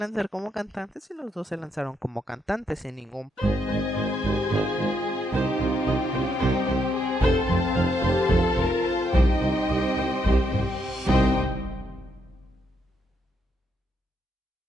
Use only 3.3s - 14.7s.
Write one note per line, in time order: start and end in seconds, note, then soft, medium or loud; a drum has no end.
3.41 3.50 G#1 soft
3.41 3.53 G#1 medium
3.41 3.51 G#2 soft
3.41 4.20 C4 medium
3.41 9.11 C4 soft
3.41 3.67 G#4 soft
3.41 5.29 G#4 soft
3.41 3.67 C5 soft
3.41 9.11 C5 soft
3.41 7.18 D#5 soft
3.41 3.94 D#5 soft
3.41 5.29 G#5 soft
3.41 taiko soft
3.69 3.78 G#1 soft
3.69 3.81 G#1 soft
3.69 3.78 G#2 soft
3.69 3.77 C5 soft
3.96 4.04 G#1 soft
3.96 4.08 G#1 soft
3.96 4.05 G#2 soft
3.96 4.51 C5 soft
3.96 4.07 C5 soft
3.96 4.06 D#5 soft
4.24 4.32 G#1 soft
4.24 4.36 G#1 soft
4.24 4.32 G#2 soft
4.24 4.52 G4 medium
4.24 4.34 C5 soft
4.24 taiko soft
4.51 4.59 G#1 medium
4.51 4.63 G#1 medium
4.51 4.59 G#2 medium
4.51 5.33 F4 medium
4.51 4.77 G#4 soft
4.51 5.33 G#4 soft
4.51 4.77 C5 soft
4.78 4.89 G#1 soft
4.78 4.87 G#1 soft
4.78 4.87 G#2 soft
4.78 4.87 C5 soft
5.32 5.44 C2 medium
5.32 5.41 C2 medium
5.32 5.41 C3 medium
5.32 6.12 D#4 medium
5.32 7.22 G4 medium
5.32 5.58 G4 medium
5.32 5.60 G4 soft
5.32 5.58 C5 medium
5.32 7.22 G5 soft
5.59 5.71 C2 soft
5.59 5.68 C2 soft
5.59 5.68 C3 soft
5.59 6.41 F4 soft
5.59 5.67 C5 soft
5.86 5.95 C2 soft
5.86 5.98 C2 soft
5.86 5.94 C3 soft
5.86 5.96 C5 soft
5.86 5.95 D#5 medium
6.11 6.25 C2 soft
6.11 6.23 C2 soft
6.11 6.22 C3 soft
6.11 6.40 C#4 medium
6.11 6.22 C5 soft
6.38 6.52 C2 medium
6.38 6.50 C2 medium
6.38 6.49 C3 medium
6.38 7.19 C4 medium
6.38 6.68 D#4 medium
6.38 6.66 G4 medium
6.38 6.66 C5 medium
6.67 6.79 C2 soft
6.67 6.77 C2 soft
6.67 6.76 C3 medium
6.67 6.95 G4 medium
6.67 6.75 C5 medium
6.94 7.21 G#4 medium
7.20 7.32 F1 medium
7.20 7.30 F1 medium
7.20 7.30 F2 medium
7.20 8.01 C4 medium
7.20 7.47 A4 medium
7.20 9.14 A4 medium
7.20 7.49 A4 medium
7.20 7.47 C5 medium
7.20 9.14 F5 medium
7.20 9.10 A5 medium
7.20 taiko medium
7.48 7.60 F1 soft
7.48 7.57 F1 soft
7.48 7.57 F2 medium
7.48 7.56 C5 soft
7.48 8.31 C5 medium
7.75 7.86 F1 medium
7.75 7.84 F1 medium
7.75 7.84 F2 medium
7.75 7.84 C5 soft
7.75 7.84 F5 medium
8.02 8.14 F1 medium
8.02 8.12 F1 medium
8.02 8.11 F2 soft
8.02 8.31 G4 medium
8.02 8.10 C5 medium
8.30 8.41 F1 medium
8.30 8.39 F1 medium
8.30 8.38 F2 medium
8.30 9.13 F4 medium
8.30 8.56 A4 medium
8.30 8.58 A4 medium
8.30 8.54 C5 medium
8.30 taiko medium
8.56 8.68 F1 soft
8.56 8.66 F1 soft
8.56 8.66 F2 medium
8.56 8.86 A#4 medium
8.56 8.64 C5 soft
8.85 9.13 C5 medium
9.12 9.24 C2 medium
9.12 9.21 C2 medium
9.12 9.22 C2 medium
9.12 11.04 C4 medium
9.12 10.23 D#4 medium
9.12 9.39 G4 medium
9.12 11.05 G4 medium
9.12 9.39 C5 medium
9.12 11.04 C5 medium
9.12 10.81 D#5 medium
9.12 10.84 G5 soft
9.12 11.05 G5 medium
9.12 taiko medium
9.12 reverse cymbal medium
9.40 9.49 C2 soft
9.40 9.53 C2 soft
9.40 9.50 C2 soft
9.40 9.49 C5 soft
9.68 9.77 C2 soft
9.68 9.81 C2 soft
9.68 9.79 C2 soft
9.68 9.77 C5 soft
9.68 9.76 D#5 soft
9.97 10.05 C2 soft
9.97 10.06 C2 soft
9.97 10.09 C2 soft
9.97 10.05 C5 soft
10.24 10.33 C2 medium
10.24 10.37 C2 medium
10.24 10.34 C2 medium
10.24 10.50 G4 medium
10.24 10.51 C5 soft
10.24 taiko medium
10.52 10.64 C2 soft
10.52 10.61 C2 soft
10.52 10.60 C5 medium
10.52 taiko low-mid medium
11.06 11.38 C2 medium
11.06 11.31 C2 medium
11.06 11.39 C2 medium
11.06 11.32 C4 medium
11.06 11.38 D#4 medium
11.06 11.38 G4 medium
11.06 11.37 C5 medium
11.06 11.39 C5 medium
11.06 11.39 D#5 medium
11.06 11.38 G5 medium
11.06 11.39 G5 medium
11.06 taiko medium
11.06 impact medium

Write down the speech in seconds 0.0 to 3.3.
lanzar como cantantes y los dos se lanzaron como cantantes sin ningún